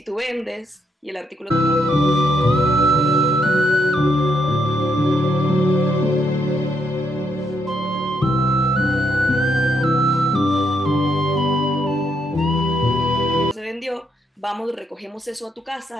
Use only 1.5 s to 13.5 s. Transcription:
Already playing: felt piano C2 G2 C3 E3, string section E3 C4 B4, tin whistle E6
1.89 string section D2 F#3 D4, felt piano D2, tin whistle D6
2.41 felt piano B2, tin whistle E6
2.95 felt piano D3
3.43 felt piano F#3, tin whistle F#6
3.93 string section D4 C5, tin whistle D6
3.97 felt piano D2
4.48 felt piano A2
4.97 felt piano D3
5.49 felt piano F#3
6.02 felt piano A3
7.67 tin whistle C6
8.21 felt piano C2, string section E3 B3 C4, tin whistle E6
8.76 felt piano G2, tin whistle F#6
9.29 felt piano C3, tin whistle G6
9.81 felt piano E3, tin whistle E6
10.33 felt piano G2, string section G3 D4, tin whistle D6
10.86 felt piano D3, tin whistle C6
11.35 felt piano B3, tin whistle B5
11.84 felt piano D4, tin whistle A5
12.33 felt piano E2, string section G3 E4 B4, tin whistle B5
12.82 felt piano B2
13.34 felt piano E3

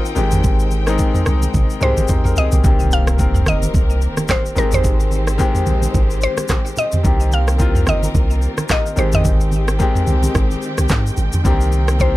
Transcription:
Already playing: grand piano D#3 A#3 C4 D#4 F4 G4, string section D#4 A#4 C5 G5
0.06 shaker
0.15 sub bass G#1, grand piano D#3 G#3 C4 G4, string section G#3, low conga, shaker
0.31 mid tom, high conga, shaker
0.44 kick, low conga, shaker
0.60 shaker
0.71 high conga, shaker
0.86 grand piano D#3 G#3 C4 D#4, cross-stick, shaker
0.99 kick, shaker
1.14 mid tom, shaker
1.26 sub bass C2, cross-stick, high conga, shaker
1.42 high conga, shaker
1.54 sub bass G#1, kick, high tom, low conga, shaker
1.70 shaker
1.80 sub bass C2, grand piano D#3 G#3 C4 G4, synth pluck C5, mid tom, shaker
1.97 sub bass G#1, high conga, shaker
2.08 grand piano D#4 C5, kick, mid tom, low conga, shaker
2.25 sub bass G#1, grand piano A#4, mid tom, shaker
2.36 grand piano C4 G#4, synth pluck D#5, floor tom, low conga, shaker
2.52 sub bass A#1, grand piano A#3 G4, floor tom, high conga, shaker
2.63 sub bass C2, grand piano D3 A#3 C4 G4, string section D#3 A#3 C4 G4 A#4, kick, impact, low conga, shaker
2.70 grand piano D#3
2.80 shaker
2.91 synth pluck F5, high conga, shaker
3.07 cross-stick, shaker
3.18 grand piano D#3 A#3 C4 A#4, kick, shaker
3.35 mid tom, shaker
3.46 sub bass G1, synth pluck D#5, cross-stick, high conga, shaker
3.62 high conga, shaker
3.74 sub bass C2, kick, low conga, shaker
3.90 shaker
4.01 shaker
4.17 cross-stick, high conga, shaker
4.28 synth pluck C5, kick, cross-stick, clap, low conga, shaker
4.46 shaker
4.55 sub bass G#1, grand piano D#3 G#3 C4 G4, string section G#3 C5, synth pluck A#4, low conga, shaker
4.72 synth pluck C5, mid tom, high conga, shaker
4.84 kick, low conga, shaker
5.00 shaker
5.11 high conga, shaker
5.27 cross-stick, shaker
5.38 grand piano D#3 G#3 C4 G4, kick, shaker
5.55 mid tom, shaker
5.66 sub bass A#1, high conga, shaker
5.82 high conga, shaker
5.94 sub bass G#1, kick, low conga, shaker
6.10 shaker
6.22 synth pluck C5, shaker
6.37 cross-stick, high conga, shaker
6.48 kick, cross-stick, clap, low conga, shaker
6.66 shaker
6.77 synth pluck D#5, low conga, shaker
6.92 mid tom, high conga, shaker
7.03 sub bass C2, grand piano D#3 A#3 C4 G4, string section D#3 A#3 A#4, kick, low conga, shaker
7.20 shaker
7.31 synth pluck F5, high conga, shaker
7.48 cross-stick, shaker
7.58 grand piano D#3 A#3 C4 F4, kick, shaker
7.75 mid tom, shaker
7.87 sub bass G1, synth pluck D#5, cross-stick, high conga, shaker
8.03 high conga, shaker
8.14 sub bass C2, kick, low conga, shaker
8.31 shaker
8.42 shaker
8.58 cross-stick, high conga, shaker
8.69 synth pluck D#5, kick, cross-stick, clap, low conga, shaker
8.86 shaker
8.96 sub bass G#1, grand piano D#3 G#3 C4 G4, string section G#3 C4 G4 G5, synth pluck C5, low conga, shaker
9.12 synth pluck D#5, mid tom, high conga, shaker
9.25 kick, low conga, shaker
9.41 shaker
9.52 high conga, shaker
9.68 cross-stick, shaker
9.79 grand piano D#3 G#3 C4 G4, kick, shaker
9.95 mid tom, shaker
10.07 sub bass C2, high conga, shaker
10.23 high conga, shaker
10.35 sub bass G#1, kick, cross-stick, low conga, shaker
10.51 shaker
10.62 shaker
10.78 sub bass C2, cross-stick, high conga, shaker
10.89 sub bass G#2, kick, cross-stick, clap, low conga, shaker
11.07 shaker
11.17 sub bass G#1, low conga, shaker
11.33 mid tom, high conga, shaker
11.44 sub bass C2, grand piano D3 A#3 C4 G4, string section A#3 C4 A#4, kick, low conga, shaker
11.50 grand piano D#3
11.61 shaker
11.72 high conga, shaker
11.88 cross-stick, shaker
11.99 grand piano D#3 A#3 C4 G4, synth pluck C5, kick, shaker

